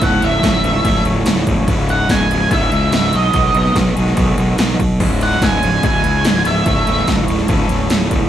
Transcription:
0.01 C#1 A2 E3 A3 C#4 E4 A4 F#5, kick, ride
0.22 C#1 E5, ride
0.43 C#1, kick, snare, ride
0.63 C#1, ride
0.83 C#1 A2 E3 A3 C#4 E4 A4, kick, ride
1.05 C#1, ride
1.26 C#1, snare, ride
1.47 C#1, kick, ride
1.66 C#1 C#2 G#2 C#3 G#3, kick, ride
1.71 E4
1.89 F#5, ride
2.09 C#1 G#5, kick, snare, ride
2.30 C#1, ride
2.50 C#1 C#2 G#2 C#3 G#3 E5, kick, ride
2.54 E4
2.71 C#2, ride
2.92 C#1, snare, ride
3.13 B1 G#2 D#3 G#3 B3 D#4 D#5, ride
3.17 G#4
3.33 B1, kick, ride
3.54 B1, ride
3.66 snare
3.75 B1, kick, snare, ride
3.96 B1 G#2 D#3 G#3 B3 D#4 G#4, ride
4.08 snare
4.17 B1, kick, ride
4.37 B1, ride
4.58 B1, snare, ride
4.79 B1, kick, ride
5.00 C#1 C#2 G#2 C#3 G#3 E4, kick, crash
5.21 F#5, ride
5.32 snare
5.41 C#1 G#5, kick, snare, ride
5.62 C#1, ride
5.83 C#1 C#2 G#2 C#3 G#3 G#5, kick, ride
5.87 E4
6.04 C#2, ride
6.25 C#1, snare, ride
6.45 C#1 E5, ride
6.65 C#1 A2 E3 A3 C#4 E4 A4, kick, ride
6.87 C#1, ride
6.98 snare
7.08 C#1, kick, snare, ride
7.28 C#1, ride
7.39 snare
7.48 C#1 A2 E3 A3 C#4 E4 A4, kick, ride
7.69 C#1, ride
7.90 C#1, snare, ride
8.11 C#1, kick, ride

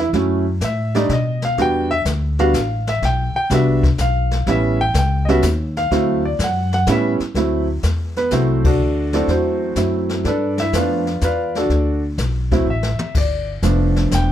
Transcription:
Already playing: E2
0.13 F#2 F#3 A3 C#4 E4, brush sweep, kick, snare
0.61 A2 E5, kick, snare, hi-hat pedal
0.95 G3 A3 D4 D#4 D5, snare
1.09 B2 D#5, kick, snare
1.42 F5, snare
1.58 E2 G3 B3 D4 F#4, brush sweep, kick, snare
1.62 G5
1.91 E5
2.05 D2, kick, snare, hi-hat pedal
2.39 G3 B3 D4 F#4 F5, snare
2.54 A1, kick, snare, hi-hat pedal
2.87 E5, snare
3.02 B1 G5, brush sweep, kick, snare
3.35 G5, muted upright bass stroke
3.50 C2 G3 B3 D4 F#4, kick, snare, hi-hat pedal
3.54 E5
3.83 kick, snare
3.98 B1 F5, kick, snare, hi-hat pedal
4.31 snare
4.47 A1 G3 B3 C#4 E4, brush sweep, kick, snare
4.51 E5
4.81 G5
4.94 C#2, kick, snare, hi-hat pedal
4.99 G5
5.25 G3 B3 C#4 D#5, snare
5.30 F#4 E5
5.42 D#2, kick, snare, hi-hat pedal
5.77 F5, snare
5.91 D2 F#3 A3 C4 E4, brush sweep, kick, snare
6.25 D5
6.39 F#2, kick, snare, hi-hat pedal
6.44 F#5
6.73 F#5, snare
6.87 A2 G3 B3 C#4 E4, kick, snare, hi-hat pedal
6.92 E5
7.20 muted upright bass stroke, snare
7.34 D2 F#3 A3 C4 E4, brush sweep, kick, snare
7.83 E2, kick, snare, hi-hat pedal
8.16 B3 B4, snare
8.31 C2 F#3 A3 C4 E4 F#4 A4 C5, kick, snare, hi-hat pedal
8.65 D4 F#4 A4 D5, kick, crash
8.79 D2, brush sweep
9.13 F#3 A3 C4 D4 E4 F#4 A4 D5, snare
9.27 E2 C4 F#4 A4 C5, kick, snare
9.76 F#2 F#3 A3 C4 E4, kick, snare, hi-hat pedal
10.09 snare
10.25 G2 D4 A4 B4 D5, brush sweep, kick, snare
10.58 E4 E5, snare
10.72 F2 F3 A3 B3 D4 B4 D5 F5, kick, snare, hi-hat pedal
10.77 F4
11.07 snare
11.21 E2 F4 B4 D5 F5, kick, snare, hi-hat pedal
11.55 D4 F#4 A4 D5, snare
11.69 D2, brush sweep, kick, snare
12.18 B1, kick, snare, hi-hat pedal
12.51 F#3 A3 C4 E4, kick, snare
12.67 A1 E5
12.83 snare
12.99 muted upright bass stroke, mid tom
13.15 G1 D5, brush sweep, kick, snare, crash
13.62 F1 F3 A3 B3 D4, kick, snare, hi-hat pedal
13.96 snare
14.11 E1 G5, kick, snare, hi-hat pedal

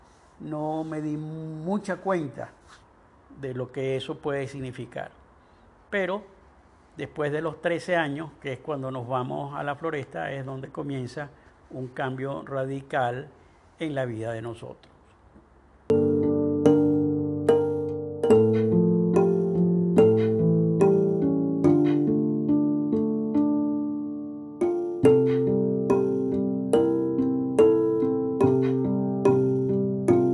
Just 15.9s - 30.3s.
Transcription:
Already playing: G2 D3 A#3 A4
16.23 D4
16.65 D3 A#4
17.49 A#4
18.23 A#4
18.30 A2 A4
18.72 F3
19.13 F4 G4
19.55 F3
19.96 A2 A4
20.39 E3
20.80 G3 G4
21.22 C#4
21.64 D3 F4
22.07 A3
22.49 D4
22.92 A3
23.34 D4
24.61 F4
25.03 C3 A4
25.47 G3
25.90 C4 G4
26.32 G3
26.73 E4 A#4
27.18 C4
27.59 E4 A4
28.02 C4
28.41 C3 G4
28.84 G3
29.25 C3 G4
29.69 G3
30.08 C3 F4

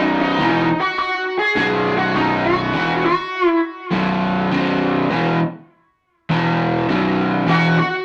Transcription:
Already playing: B1 F#2 B2 D#4
0.21 D#4
0.38 E2 B2 E3
0.50 D#4
0.80 F#4
0.99 F#4
1.39 G#4
1.56 B1 F#2 B2
1.60 G#4
1.97 F#4
2.14 B1 F#2 B2 D#4
2.45 F#4
2.73 E2 B2 E3
3.06 F#4
3.48 E4
3.92 B1 F#2 B2
4.50 B1 F#2 B2
5.10 E2 B2 E3
6.29 E2 B2 E3
6.88 B1 F#2 B2
7.47 E2 B2 E3 F#4
7.79 F#4

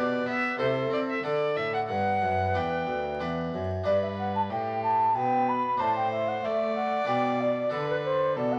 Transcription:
Already playing: B2 D4 G4 B4 D5
0.26 B3 E5
0.58 C3 E4 A4 C5
0.90 C4 D5
1.10 E5
1.23 D3 D4 A4 D5
1.56 A2 E5
1.74 F#5
1.88 G2 B4 F#5
2.22 F#2
2.54 E2 D4 B4 G5
2.87 D2
3.20 E2 D4 B4
3.54 F#2
3.84 G2 D4 B4 D5
4.02 E5
4.19 F#5
4.36 A5
4.50 A2 G4 G5
4.83 A5
5.15 B2 B4 G5
5.49 B5
5.77 A2 D4 C5 A5
5.96 G5
6.11 E5
6.28 F#5
6.43 A3 D5 E5
6.76 F#5
7.04 B2 D4 B4 G5
7.41 D5
7.70 D3 D4 A4 B4
7.90 B4
8.05 C5
8.36 B2 A4 D5
8.52 F#5

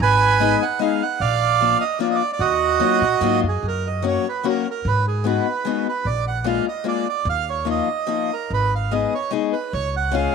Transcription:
0.00 G#1 B4 G#5
0.40 G#3 B3 D#4 G#4
0.62 F#5
0.79 G#3 B3 D#4 G#4 F5
1.02 F#5
1.20 A#1 D5 F5
1.61 F3 A#3 D4 F4
1.81 D#5
1.99 F3 A#3 D4 F4 D5
2.11 D#5
2.15 D5
2.33 D5
2.39 D#2 F#4 D#5
2.80 F#3 A#3 D#4 F4
3.01 A#2
3.21 G#2 F#3 A#3 D#4 F4
3.43 F#2
3.49 G#4
3.63 F#2
3.68 A#4
3.87 D#5
4.02 F#3 A#3 C#4 F#4
4.08 C#5
4.29 B4
4.43 F#3 A#3 C#4 F#4
4.49 A#4
4.71 A#4
4.85 G#2 B4
5.08 G#4
5.24 G#3 B3 D#4 F#4 B4
5.65 G#3 B3 D#4 F#4
5.89 B4
6.05 A#1 D5
6.28 F#5
6.44 G#3 A#3 D4 F4 F5
6.69 D#5
6.84 G#3 A#3 D4 F4
6.88 D5
7.09 D5
7.25 D#2
7.29 F5
7.50 C#5
7.65 F3 A#3 D#4 F4
7.71 D#5
8.07 F3 A#3 D#4 F4
8.33 A#4
8.50 G#1 B4
8.75 F5
8.91 G#3 B3 D#4 G#4 D#5
9.14 C#5
9.31 G#3 B3 D#4 G#4
9.53 B4
9.73 C#2 C#5
9.97 F#5
10.11 G#3 C#4 F4 G#4 F5

